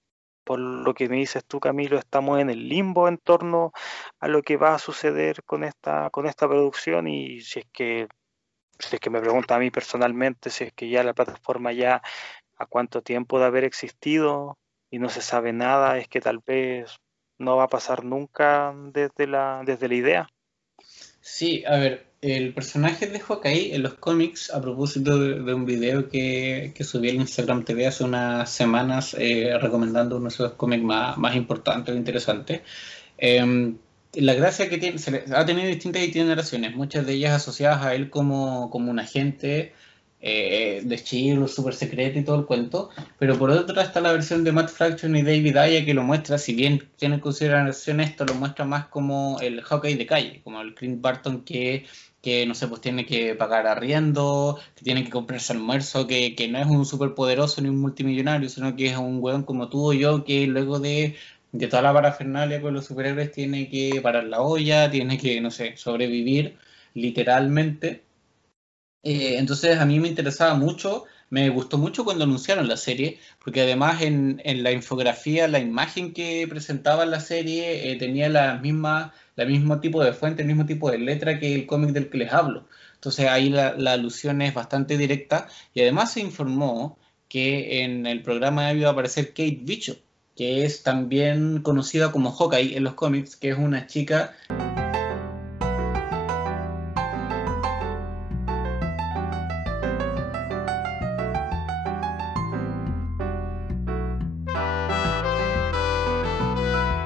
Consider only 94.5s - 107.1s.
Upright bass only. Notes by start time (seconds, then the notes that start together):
Already playing: A1
94.77 E1
95.61 B1
95.95 D2
96.11 E2
96.96 A1
97.47 E1
98.31 B1
98.82 E2
99.66 A1
100.16 E1
101.01 B1
101.35 D2
101.51 E2
102.36 A1
102.86 E1
103.70 B1
104.21 E2
105.05 A1
105.56 E1
106.40 B1
106.90 E2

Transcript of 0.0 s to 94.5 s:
por lo que me dices tú Camilo estamos en el limbo en torno a lo que va a suceder con esta con esta producción y si es que si es que me pregunta a mí personalmente, si es que ya la plataforma ya a cuánto tiempo de haber existido y no se sabe nada, es que tal vez no va a pasar nunca desde la, desde la idea. Sí, a ver, el personaje de Hawkeye en los cómics, a propósito de, un video que, que, subí en Instagram TV hace unas semanas eh, recomendando uno de esos cómics más, más importantes e interesantes, em, la gracia que tiene, se ha tenido distintas generaciones, muchas de ellas asociadas a él como, como un agente eh, de estilo súper secreto y todo el cuento, pero por otra está la versión de Matt Fraction y David Ayer que lo muestra, si bien tiene en consideración esto, lo muestra más como el hockey de calle, como el Clint Barton que, que no sé, pues tiene que pagar arriendo, que tiene que comprarse almuerzo, que, que no es un súper poderoso ni un multimillonario, sino que es un weón como tú o yo que luego de de toda la parafernalia con los superhéroes tiene que parar la olla, tiene que, no sé, sobrevivir literalmente. Eh, entonces a mí me interesaba mucho, me gustó mucho cuando anunciaron la serie, porque además en, la infografía, la imagen que presentaba la serie eh, tenía la misma, la mismo tipo de fuente, el mismo tipo de letra que el cómic del que les hablo. Entonces ahí la, la alusión es bastante directa y además se informó que en el programa iba a aparecer Kate Bishop, que es también conocida como Hawkeye en los cómics, que es una chica